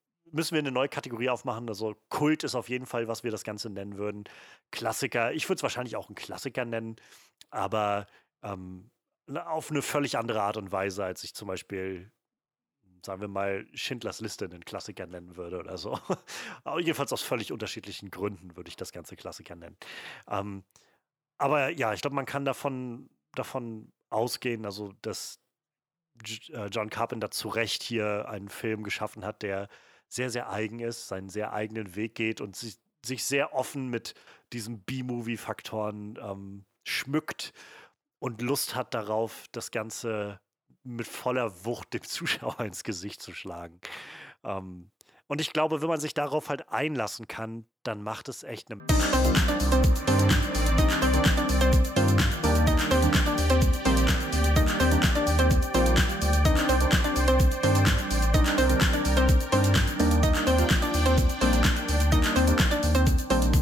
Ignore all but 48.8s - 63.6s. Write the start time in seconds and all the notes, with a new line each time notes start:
48.89 D#3 G3 C4 D4 D#4 D5 D#5, kick, crash, shaker
49.01 clap, closed hi-hat, shaker
49.13 C2 C4 C5, open hi-hat, shaker
49.25 D#3 G3 C4 F4, closed hi-hat, shaker
49.36 kick, snare, clap, shaker
49.48 D4 D5, closed hi-hat, shaker
49.60 C2, open hi-hat, shaker
49.72 C4 C5, closed hi-hat, shaker
49.83 kick, shaker
49.96 closed hi-hat, shaker
50.07 G2 D#3 G3 C4 D4 C5, open hi-hat, shaker
50.19 closed hi-hat, shaker
50.31 kick, snare, clap, shaker
50.43 closed hi-hat, shaker
50.55 A1, open hi-hat, shaker
50.66 closed hi-hat, shaker
50.78 D#3 G3 C4 D4 D#4 D#5, kick, shaker
50.90 clap, closed hi-hat, shaker
51.02 C2 C4 C5, open hi-hat, shaker
51.13 D#3 G3 C4 D4, closed hi-hat, shaker
51.25 kick, snare, clap, shaker
51.37 D4 D5, closed hi-hat, shaker
51.49 C2, open hi-hat, shaker
51.61 C4 C5, closed hi-hat, shaker
51.72 kick, shaker
51.84 closed hi-hat, shaker
51.96 G2 D#3 G3 C4 F4 C5, open hi-hat, shaker
52.08 closed hi-hat, shaker
52.20 kick, snare, clap, shaker
52.32 closed hi-hat, shaker
52.43 D#2 D#3 G3 A#3 D4 G4 D5 G5, open hi-hat, shaker
52.55 closed hi-hat, shaker
52.67 D#4 D#5, kick, shaker
52.79 clap, closed hi-hat, shaker
52.91 D#2 C4 C5, open hi-hat, shaker
53.02 D#3 G3 A#3 D4, closed hi-hat, shaker
53.14 kick, snare, clap, shaker
53.26 D4 D5, closed hi-hat, shaker
53.38 D#2, open hi-hat, shaker
53.50 C4 C5, closed hi-hat, shaker
53.61 kick, shaker
53.73 closed hi-hat, shaker
53.85 A#1 D#3 G3 A#3 C4 C5, open hi-hat, shaker
53.97 closed hi-hat, shaker
54.09 kick, snare, clap, shaker
54.20 closed hi-hat, shaker
54.33 D2, open hi-hat, shaker
54.44 closed hi-hat, shaker
54.56 D#3 G3 A#3 D4 D#4 D#5, kick, shaker
54.68 clap, closed hi-hat, shaker
54.80 D#2 C4 C5, open hi-hat, shaker
54.91 D#3 G3 A#3 D4, closed hi-hat, shaker
55.03 kick, snare, clap, shaker
55.15 D4 D5, closed hi-hat, shaker
55.27 D#2, open hi-hat, shaker
55.39 C4 C5, closed hi-hat, shaker
55.50 kick, shaker
55.62 closed hi-hat, shaker
55.74 A#1 D#3 G3 A#3 C4 F4 C5, open hi-hat, shaker
55.86 closed hi-hat, shaker
55.98 kick, snare, clap, shaker
56.10 closed hi-hat, shaker
56.22 D2, open hi-hat, shaker
56.33 closed hi-hat, shaker
56.45 D#3 G3 C4 D4 D#4 C5 D#5, kick, shaker
56.57 clap, closed hi-hat, shaker
56.69 C2 C4 C5, open hi-hat, shaker
56.80 D#3 G3 C4 D4, closed hi-hat, shaker
56.92 kick, snare, clap, shaker
57.04 D4 D5, closed hi-hat, shaker
57.16 C2, open hi-hat, shaker
57.28 C4 C5, closed hi-hat, shaker
57.39 kick, shaker
57.51 closed hi-hat, shaker
57.63 G2 D#3 G3 C4 D4 C5, open hi-hat, shaker
57.75 closed hi-hat, shaker
57.87 kick, snare, clap, shaker
57.99 closed hi-hat, shaker
58.11 A1, open hi-hat, shaker
58.22 closed hi-hat, shaker
58.34 D#3 G3 C4 D4 D#4 A#4 D#5, kick, shaker
58.46 clap, closed hi-hat, shaker
58.58 C2 C4 C5, open hi-hat, shaker
58.69 D#3 G3 C4 D4, closed hi-hat, shaker
58.81 kick, snare, clap, shaker
58.93 D4 D5, closed hi-hat, shaker
59.05 C2, open hi-hat, shaker
59.17 C4 C5, closed hi-hat, shaker
59.29 kick, shaker
59.40 closed hi-hat, shaker
59.52 G2 D#3 G3 C4 D4 C5, open hi-hat, shaker
59.64 closed hi-hat, shaker
59.76 kick, snare, clap, shaker
59.87 closed hi-hat, shaker
59.99 D#2 D#3 G3 A#3 D4 D5 G5, open hi-hat, shaker
60.11 closed hi-hat, shaker
60.23 D#4 D#5, kick, shaker
60.35 clap, closed hi-hat, shaker
60.47 D#2 C4 C5, open hi-hat, shaker
60.58 D#3 G3 A#3 F4, closed hi-hat, shaker
60.70 kick, snare, clap, shaker
60.82 D4 D5, closed hi-hat, shaker
60.94 D#2, open hi-hat, shaker
61.06 C4 C5, closed hi-hat, shaker
61.17 kick, shaker
61.29 closed hi-hat, shaker
61.41 A#1 D#3 G3 A#3 C4 D4 C5, open hi-hat, shaker
61.53 closed hi-hat, shaker
61.65 kick, snare, clap, shaker
61.76 closed hi-hat, shaker
61.88 D2, open hi-hat, shaker
62.00 closed hi-hat, shaker
62.12 D#3 G3 A#3 D4 D#4 D#5, kick, shaker
62.24 clap, closed hi-hat, shaker
62.36 D#2 C4 C5, open hi-hat, shaker
62.47 D#3 G3 A#3 D4, closed hi-hat, shaker
62.59 kick, snare, clap, shaker
62.71 D4 D5, closed hi-hat, shaker
62.83 D#2, open hi-hat, shaker
62.95 C4 C5, closed hi-hat, shaker
63.06 kick, shaker
63.18 closed hi-hat, shaker
63.30 A#1 D#3 G3 A#3 C4 D4 C5, open hi-hat, shaker
63.42 closed hi-hat, shaker
63.54 kick, high tom, shaker